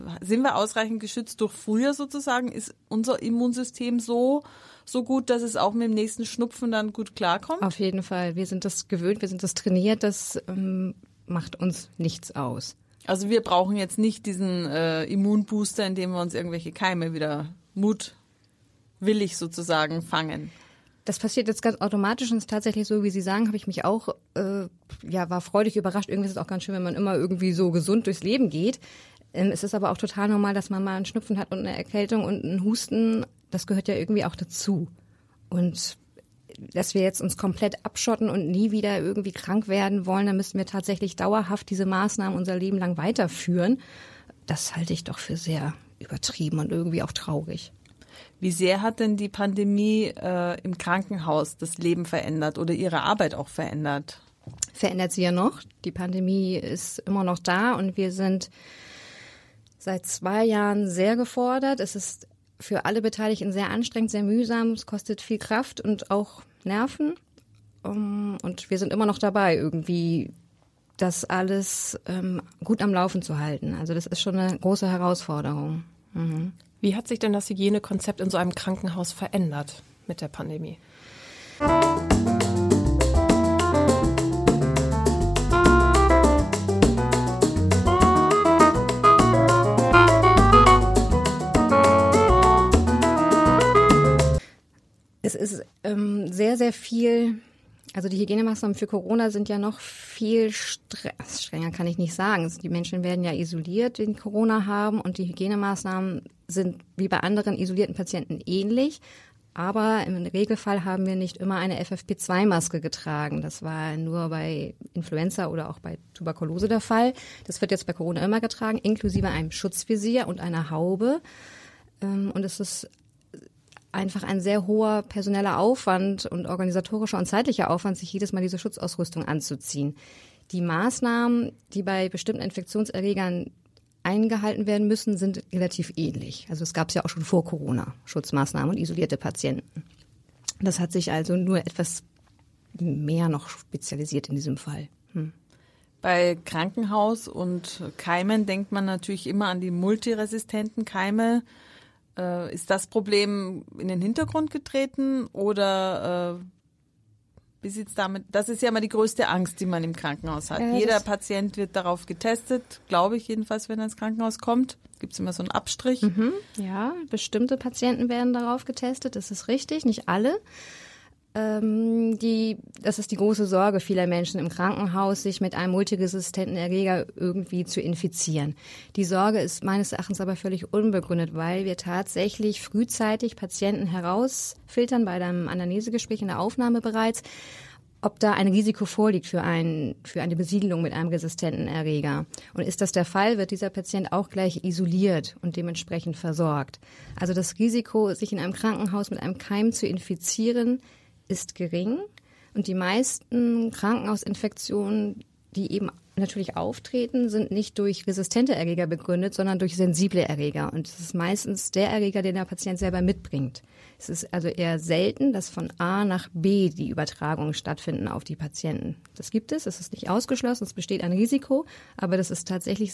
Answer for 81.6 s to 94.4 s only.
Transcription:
81.67 E2 D3 D4 E4, high bongo, high conga, maracas
81.82 high bongo, high conga, maracas
81.97 E3 E4, high bongo, high conga, maracas
82.11 G2, high bongo, low bongo, high conga, maracas
82.26 A#2 A#3, high bongo, high conga, maracas
82.41 A#2 A#3, high bongo, maracas
82.55 F3 F4, high conga, maracas
82.70 D3 D4, high bongo, high conga, maracas
82.85 C2, high bongo, maracas
82.99 C4 C5, high bongo, high conga, maracas
83.14 E2 G3 E4 G4, high bongo, high conga, maracas
83.29 F2, high bongo, low bongo, high conga, maracas
83.43 E3 E4, high bongo, high conga, maracas
83.59 F4, high bongo, high conga, maracas
83.72 C3 C4 D4, high conga, maracas
83.88 C4, high bongo, high conga, maracas
84.02 C2 E3 E4, high bongo, high conga, maracas
84.18 high bongo, high conga, maracas
84.31 F3 F4, high bongo, high conga, maracas
84.46 D2, high bongo, low bongo, high conga, maracas
84.61 C3 C4, high bongo, maracas
84.76 C3 C4, high bongo, high conga, maracas
84.91 A3 A4, high conga, maracas
85.06 F3 F4, high bongo, high conga, maracas
85.20 G1, high bongo, high conga, maracas
85.35 B3 B4, high bongo, high conga, maracas
85.49 B1 F3 F4, high bongo, high conga, maracas
85.64 C2, high bongo, low bongo, high conga, maracas
85.80 E3 E4, high bongo, high conga, maracas
85.94 G4, high bongo, high conga, maracas
86.09 C3 C4 E4, high conga, maracas
86.23 D4, high bongo, high conga, maracas
86.38 G2 E3 E4, high bongo, high conga, maracas
86.53 high bongo, high conga, maracas
86.68 G3 G4, high bongo, high conga, maracas
86.82 B1, high bongo, low bongo, high conga, maracas
86.97 B2 B3, high bongo, maracas
87.12 B2 B3, high bongo, maracas
87.27 F#3 F#4, high conga, maracas
87.42 D#3 D#4, high bongo, high conga, maracas
87.56 F#2, high bongo, maracas
87.71 B3 B4, high bongo, high conga, maracas
87.85 F#2 F#3 F#4, high bongo, high conga, maracas
88.00 E2, high bongo, low bongo, high conga, maracas
88.15 D#3 D#4, high bongo, high conga, maracas
88.31 G#4, high bongo, high conga, maracas
88.45 E3 E4 E5, maracas
88.59 D#4, high bongo, high conga, maracas
88.74 B1 B3 B4 B5, high bongo, high conga, low conga, maracas
88.88 high bongo, high conga, maracas
89.03 E3 E4 G#4 E5, high bongo, high conga, maracas
89.18 A#1 F#4, high bongo, low bongo, high conga, maracas
89.33 C#3 C#4 E4 C#5, high bongo, maracas
89.48 C#3 C#4 F4 C#5, high bongo, high conga, maracas
89.63 G#3, high conga, maracas
89.77 F3 C4 F4 F5, high bongo, high conga, maracas
89.91 A1 F4, high bongo, high conga, maracas
90.07 C#4 E4 C#5 C#6, high bongo, high conga, maracas
90.22 G3 F#4 G4 G5, high bongo, high conga, maracas
90.36 G#1 G4, high bongo, low bongo, high conga, maracas
90.52 B2 B3 G#4 B4, high bongo, high conga, maracas
90.66 F#4, high bongo, high conga, maracas
90.81 F#3 F#4 F#5, high conga, maracas
90.95 high bongo, high conga, maracas
91.10 D#2 B3 B4 B5, high bongo, high conga, low conga, maracas
91.25 high bongo, high conga, low conga, maracas
91.40 F#3 F#4 F#5, high bongo, high conga, maracas
91.54 F#2 D#4, high bongo, low bongo, high conga, maracas
91.69 A2 A3 C#4 A4, high bongo, maracas
91.84 A2 A3 A4, high bongo, maracas
91.98 high conga, maracas
92.12 C#3 C#4 A4 C#5, high bongo, high conga, maracas
92.28 B1 F#4, high bongo, high conga, maracas
92.42 A3 A4 A5, high bongo, high conga, maracas
92.57 F#3 F#4 F#5, high bongo, high conga, maracas
92.72 E2, high bongo, low bongo, high conga, maracas
92.87 B2 B3 B4, high bongo, high conga, maracas
93.02 E4, high bongo, high conga, maracas
93.16 E3 D#4 E4 E5, high conga, maracas
93.31 high bongo, high conga, maracas
93.45 B1 B3 B4 B5, high bongo, high conga, low conga, maracas
93.59 B4, high bongo, maracas
93.74 E3 E4 G#4 E5, high bongo, high conga, maracas
93.89 D2, high bongo, low bongo, high conga, maracas
94.04 C3 C4 C5, high bongo, maracas
94.18 C3 C4 C5, high bongo, maracas
94.34 high conga, maracas

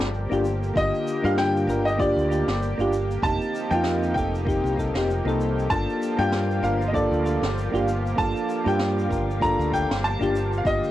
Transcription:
Already playing: F3 A#3 G4 A4 D5
0.00 G1, snare, shaker
0.14 shaker
0.30 G1 A#3 D4 F4 G4, shaker
0.45 shaker
0.63 shaker
0.74 G1 D3 A#3 F4 G4 D#5, kick, shaker
0.94 shaker
1.07 shaker
1.22 G2 A#3 D4 F4 G4 F5, shaker
1.38 G5, snare, shaker
1.57 shaker
1.67 G1 A#3 D4 F4 A#4, shaker
1.85 D#5, shaker
1.97 A#3 D4 F4 G4 D5, kick, shaker
2.16 D2, shaker
2.29 A#3 D4 F4 G4, shaker
2.48 G1, snare, shaker
2.62 shaker
2.78 G1 A#3 D4 F4 G4, shaker
2.93 shaker
3.11 shaker
3.22 F1 F3 A#3 C4 D#4 G4 A5, kick, shaker
3.41 shaker
3.55 shaker
3.71 F2 A#3 C4 D#4 F4 G5, shaker
3.84 snare, shaker
4.03 shaker
4.14 F1 A#3 C4 D#4 A4 G5, kick, shaker
4.35 shaker
4.45 A#3 C4 D#4 G4, kick, shaker
4.64 C2, shaker
4.76 A#3 C4 D#4 A4, kick, shaker
4.94 F1 A#3 C4 D#4 G4, snare, shaker
5.11 shaker
5.25 C2 A#3 C4 D#4 A4, shaker
5.41 shaker
5.59 shaker
5.70 G1 A#3 D4 F4 A4 F5 A5 D6, kick, shaker
5.89 shaker
6.02 shaker
6.17 G2 A#3 D4 F4 G4 G5, shaker
6.32 snare, shaker
6.51 shaker
6.62 G1 A#3 D4 F4 A#4 F5, shaker
6.81 shaker
6.88 D#5
6.93 A#3 D4 F4 A4 D5, kick, shaker
7.11 D2, shaker
7.23 A#3 D4 F4 A4, shaker
7.42 G1, snare, shaker
7.58 shaker
7.72 G1 A#3 D4 F4 G4, shaker
7.88 shaker
8.06 shaker
8.16 G1 A#3 D4 F4 A4 A5, kick, shaker
8.36 shaker
8.49 shaker
8.64 G2 A#3 D4 F4 G4 G5
8.68 shaker
8.79 snare, shaker
8.99 shaker
9.08 G1 A#3 D4 F4 A#4, kick, shaker
9.30 shaker
9.40 A#3 D4 F4 A4 A#5, kick, shaker
9.59 D2, shaker
9.71 A#3 D4 F4 A4 G5, kick, shaker
9.91 G1, snare, shaker
10.04 A5, shaker
10.19 G1 A#3 D4 F4 G4, shaker
10.35 shaker
10.52 shaker
10.58 F5
10.64 G1 D3 A#3 F4 G4 D#5, kick, shaker
10.84 shaker

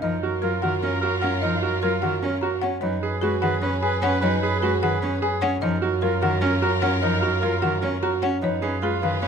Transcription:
0.02 F#2 F3 D#4 F4 A#4 D#5
0.22 F#4 A#4
0.42 F#3 F4 A#4
0.62 D#3 F#4 A#4 F#5
0.82 C#4 A#4
1.01 F#4 A#4 A#5
1.21 C#4 A#4 F#5
1.42 F3 D#4 A#4 D#5
1.62 F#4 A#4
1.82 F#3 F4 A#4
2.02 D#3 F#4 A#4 F#5
2.22 C#4 A#4
2.41 F#4 A#4 A#5
2.62 C#4 F#5
2.81 F#2 F#3 D#4 G#4 B4 C#5
3.01 G#4 B4
3.21 G#3 F#4 G#4 B4
3.41 D#3 G#4 B4 F#5
3.61 C#4 B4
3.82 G#4 B4 G#5
4.02 C#4 B4 F#5
4.21 F#3 D#4 B4 C#5
4.41 G#4 B4
4.60 G#3 F#4 G#4 B4
4.81 D#3 G#4 B4 F#5
5.01 C#4 B4
5.20 G#4 B4 G#5
5.42 C#4 F#5
5.61 F#2 F3 D#4 F4 A#4 D#5
5.81 F#4 A#4
6.02 F#3 F4 A#4
6.21 D#3 F#4 A#4 F#5
6.41 C#4 A#4
6.62 F#4 A#4 A#5
6.82 C#4 A#4 F#5
7.02 F3 D#4 A#4 D#5
7.21 F#4 A#4
7.41 F#3 F4 A#4
7.61 D#3 F#4 A#4 F#5
7.81 C#4 A#4
8.01 F#4 A#4 A#5
8.22 C#4 F#5
8.42 F#2 F3 D#4 F4 B4 C#5
8.62 C#4 G#4 B4
8.82 G#3 F4 G#4 B4
9.02 D#3 G#4 B4 F5
9.21 C#4 B4

